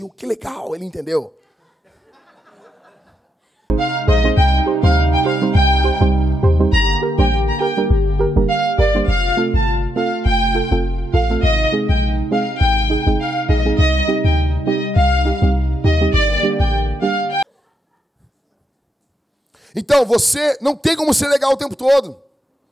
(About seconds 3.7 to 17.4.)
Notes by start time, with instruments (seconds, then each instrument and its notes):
Already playing: analog synth pad C3 G#3 D#4
3.79 violin section F5
4.07 808-style bass A#1, synth pluck G#4 C5, violin section D#5
4.24 synth pluck G#3 C4 D#4 G#4 C5
4.37 808-style bass C2, analog synth pad C3 G3, violin section G5
4.66 synth pluck G4 C5
4.83 808-style bass D2, synth pluck G3 C4 D#4 G4 C5, violin section F5
5.13 violin section G5
5.25 synth pluck G4 C5, violin section F5
5.42 synth pluck G3 C4 D#4 G4 C5
5.55 808-style bass C2, violin section G5
5.84 synth pluck G4 C5
6.00 808-style bass C2, synth pluck G3 C4 D#4 G4 C5
6.43 808-style bass D#2, synth pluck G4 C5
6.59 synth pluck G3 C4 D#4 G4 C5
6.73 808-style bass G1, analog synth pad D3 A#3 G4, violin section A#5
7.02 synth pluck G4 A#4
7.18 808-style bass A1, synth pluck G3 A#3 D4 G4 C5, violin section G5
7.48 violin section A#5
7.60 synth pluck G4 A#4, violin section G5
7.77 synth pluck G3 A#3 D4 G4 A#4
7.90 808-style bass G1
8.19 synth pluck G4 A#4
8.36 808-style bass F1, synth pluck G3 A#3 D4 G4 A#4
8.49 violin section F5
8.78 808-style bass G1, synth pluck G4 A#4, violin section D5
8.95 synth pluck G3 A#3 D4 G4 C5
9.08 808-style bass F1, analog synth pad C3 A3 F4, violin section F5
9.37 synth pluck A3 C4 F4 A4
9.54 808-style bass G1, violin section A5
9.96 synth pluck A3 C4 F4 A4, violin section F5
10.26 808-style bass F1, violin section G5
10.55 synth pluck F4 A4
10.71 808-style bass F1, synth pluck A3 C4 F4 A4
11.13 808-style bass A1, synth pluck F4 A4, violin section F5
11.30 synth pluck A3 C4 F4 A4
11.43 808-style bass G#1, analog synth pad G#3 D#4, violin section D#5
11.72 synth pluck G#3 C4 D#4 G#4
11.89 808-style bass A#1, violin section G5
12.31 synth pluck G#3 C4 D#4 G#4, violin section F5
12.61 808-style bass G#1, violin section G5
12.90 synth pluck D#4 G#4
13.06 808-style bass G1, synth pluck G#3 C4 D#4 G#4
13.20 violin section F5
13.49 808-style bass A#1, synth pluck D#4 G#4, violin section D#5
13.65 synth pluck G#3 C4 D#4 G#4
13.79 808-style bass C2, analog synth pad G3, violin section D#5
14.07 synth pluck G3 C4 D#4 G4
14.25 808-style bass D2, violin section G5
14.66 synth pluck G3 C4 D#4 G4, violin section D#5
14.96 808-style bass C2, violin section F5
15.25 synth pluck D#4 G4
15.42 808-style bass C2, synth pluck G3 C4 D#4 G4
15.84 808-style bass D#2, synth pluck D#4 G4, violin section D#5
16.01 synth pluck G3 C4 D#4 G4
16.14 808-style bass G1, analog synth pad D3 A#3 G4, violin section D5
16.43 synth pluck G3 A#3 D4 G4
16.60 808-style bass A1, violin section G5
17.02 synth pluck G3 A#3 D4 G4, violin section F5
17.31 violin section G5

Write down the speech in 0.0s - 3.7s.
O que legal, ele entendeu.